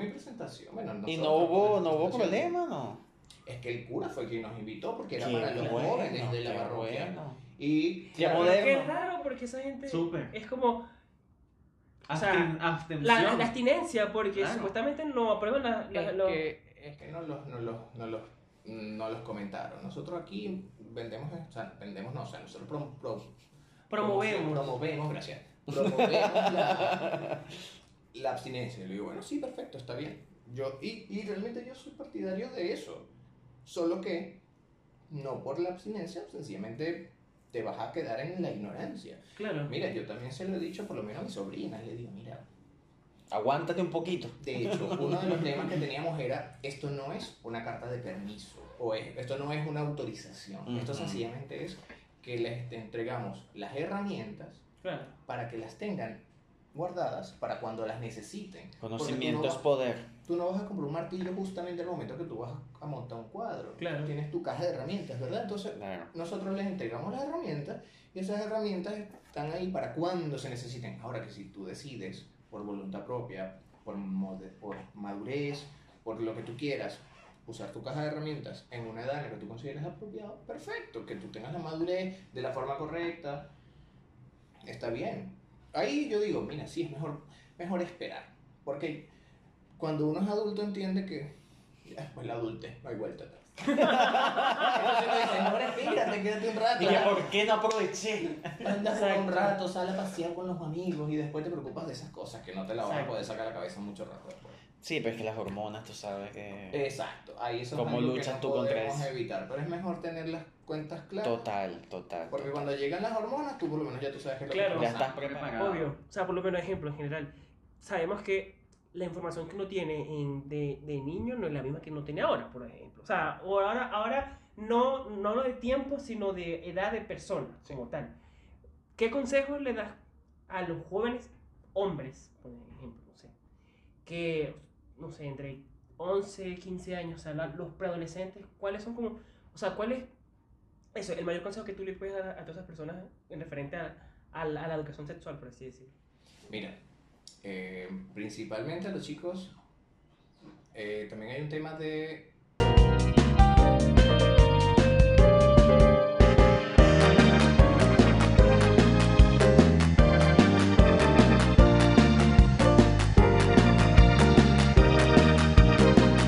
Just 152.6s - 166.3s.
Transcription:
Already playing: A#1 G3 B3 D#4 F4 A#4
152.60 B3 F4 G4
152.64 A#4
152.77 B1, kick, closed hi-hat
153.00 closed hi-hat
153.16 C#2, snare, closed hi-hat
153.39 C#2 G4, kick, closed hi-hat
153.57 C2 C3 A#3 C4 D#4 A#4 C5 D5, kick, closed hi-hat
153.63 D5
153.79 D2, closed hi-hat
153.97 A#1 C5, kick, snare, closed hi-hat
154.09 C4 D#4 A#4 D5
154.19 C4 D#4 A#4 D5, closed hi-hat
154.38 G1 A#4, kick, closed hi-hat
154.60 closed hi-hat
154.77 G1 C5, snare, closed hi-hat
155.00 kick, closed hi-hat
155.18 A#1 A#2 G#3 C4 D4 G4 G#4 C5 D5, kick, closed hi-hat
155.24 D5
155.40 C2, closed hi-hat
155.57 D2, kick, snare, closed hi-hat
155.68 C4 G4 G#4 C5
155.80 C4 G4 G#4 D5, kick, closed hi-hat
156.20 A#1 C4 G4 G#4 D5, kick, snare, crash
156.38 A#1 C4 G4 G#4 D5, kick, snare, crash
156.78 D#2 D#3 F3 G3 A#3 D#4 G4 D5, kick, crash
157.01 G4 A#4 D5, clap, ride
157.18 D2, snare, ride
157.40 D#4 C5, snare, clap, ride
157.58 G1 G2 F3 G3 A#3 C#4 D#4 G4 C#5, kick, ride
157.80 A#1 A#3 D#4 G4 D#5, clap, ride
157.98 A1 C#4 D#4 A#4, snare, ride
158.21 snare, clap, ride
158.38 G#1 G#2 G3 G#3 A#3 C4 D#4 G4 B4, kick, ride
158.44 C5
158.61 C4 D#4 G#4, clap, ride
158.78 A#1, snare, ride
159.00 clap, ride
159.19 C2, kick, ride
159.40 G#3 D#4 G4 C5, clap, ride
159.58 E2, snare, ride
159.81 clap, ride
159.98 D#2 D#3 F3 G3 A#3 D#4 G4 C5 D5, kick, ride
160.21 clap, ride
160.39 G2 D4 G4 A#4, snare, ride
160.60 snare, clap, ride
160.77 F2 D#3 G3 A3 C4 D#4 G4 A4 D5, kick, ride
161.00 D2 A3 D#4 G4 A4, clap, ride
161.18 B1, snare, ride
161.41 snare, clap, ride
161.58 A#1 A#2 A#3 D4 F4 A#4 D5, kick, ride
161.81 F4 A#4 D5, clap, ride
161.98 D2, snare, ride
162.20 F3 A#3 D4, snare, clap, ride
162.38 C2, kick, ride
162.59 A#1 A#3 D4 F4 C#5, clap, ride
162.65 D5
162.78 G#1, snare, ride
163.00 clap, ride
163.17 G1 G2 F3 G3 A#3 D4 F4 G#4, kick, ride
163.23 A#4
163.40 A#4, clap, ride
163.57 A#1 D5, snare, ride
163.79 G#1 D#5, clap, ride
163.97 A#1 F3 A#3 D4 A#4 D5 F5, kick, ride
164.19 D2 G3 D4 F4 A#4, clap, ride
164.37 C#2, snare, ride
164.59 snare, clap, ride
164.76 C2 C3 D#3 G3 A#3 C4 D#4 G4 A#4 D5 D#5, kick, ride
164.99 clap, ride
165.16 D#2, snare, ride
165.39 snare, clap, ride
165.56 A#1 D#3 A#3 D4 G4 A#4 D#5, kick, ride
165.79 C2 G3 C4 D#4 G4 A#4 C5, clap, ride
165.97 B1, snare, ride
166.19 snare, clap, ride

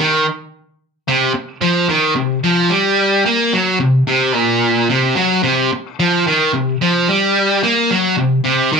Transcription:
0.00 D#3
1.08 C3
1.34 muted distorted electric guitar stroke
1.62 F3
1.89 D#3
2.15 C3
2.44 F3
2.69 G3
3.26 A#3
3.53 F#3
3.80 C3
4.07 C3
4.35 A#2
4.90 C3
5.16 F#3
5.43 C3
5.73 muted distorted electric guitar stroke
6.00 F3
6.27 D#3
6.54 C3
6.82 F3
7.09 G3
7.64 A#3
7.91 F#3
8.17 C3
8.44 C3
8.72 D#3

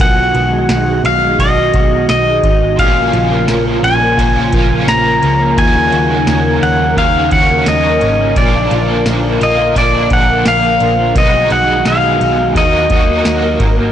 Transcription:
0.00 B1 B2 D#3 G#3 B3 F#4 F#5, kick, ride
0.17 D#4
0.34 B1 F#4, ride
0.52 G#3
0.69 B1 D#4, snare, ride, tambourine
0.87 G#3
1.04 B1 D#4 F5, ride
1.22 G#3
1.39 B1 B2 F#4 D#5, kick, ride
1.56 D#4
1.74 B1 F#4, kick, ride
1.91 G#3
2.09 B1 D#4 D#5, snare, ride, tambourine
2.27 G#3
2.43 G#1 D#4, kick, ride
2.61 G#3
2.77 A#1 A#2 C#3 F3 A#3 F4 F5, kick, ride
2.81 C#4 F4
2.96 C#4
3.13 A#1 F4, ride
3.31 A#3
3.48 A#1 C#4, snare, ride, tambourine
3.66 A#3
3.83 A#1 C#4 G#5, ride
4.00 A#3
4.18 A#1 A#2 F3 A#3 C#4 F4, kick, ride
4.35 C#4
4.53 A#1 A#3 C#4 F4, kick, ride
4.70 A#3
4.87 A#1 C#4 A#5, snare, ride, tambourine
5.05 A#3
5.23 C#2 C#4, ride
5.40 A#3
5.57 D#2 D#3 F#3 A#3 D#4 F#4 G#5, kick, ride
5.61 C#4 F#4
5.75 C#4
5.92 D#2 F#4, ride
6.10 A#3
6.27 D#2 C#4, snare, ride, tambourine
6.45 A#3
6.62 D#2 C#4 F#5, ride
6.80 A#3
6.97 D#2 D#3 A#3 C#4 F#4 F5, kick, ride
7.15 C#4
7.31 D#2 A#3 C#4 F#4 F#5, kick, ride
7.49 A#3
7.66 D#2 C#4 D#5, snare, ride, tambourine
7.84 A#3
8.01 G#1 C#4, ride
8.19 A#3
8.36 A#1 A#2 D3 F3 A#3 D4 F4 D5, kick, ride
8.54 D4
8.71 A#1 F4, ride
8.88 A#3
9.06 A#1 D4, snare, ride, tambourine
9.23 A#3
9.40 A#1 A#3 F4 D#5, ride
9.59 A#3
9.75 A#1 A#2 F3 A#3 F4 D5, kick, ride
9.79 D4
9.93 D4
10.10 A#1 F#5, kick, ride
10.28 A#3
10.45 A#1 D4 F5, snare, ride, tambourine
10.63 A#3
10.80 A#1 D4, ride
10.98 A#3
11.15 B1 B2 D#3 G#3 B3 F#4 D#5, kick, ride
11.19 D#4 F#4
11.33 D#4
11.50 B1 F#4 F#5, ride
11.67 G#3
11.85 B1 D#4 F5, snare, ride, tambourine
12.02 G#3
12.20 B1 D#4, ride
12.38 G#3
12.55 D#2 D#3 F#3 A#3 D#4 F#4 D#5, kick, ride
12.72 D#4
12.89 D#2 A#3 D#4 F#4, kick, ride
13.07 A#3
13.24 D#2 D#4, snare, ride, tambourine
13.42 A#3
13.59 G#1 D#4, kick, ride
13.77 A#3

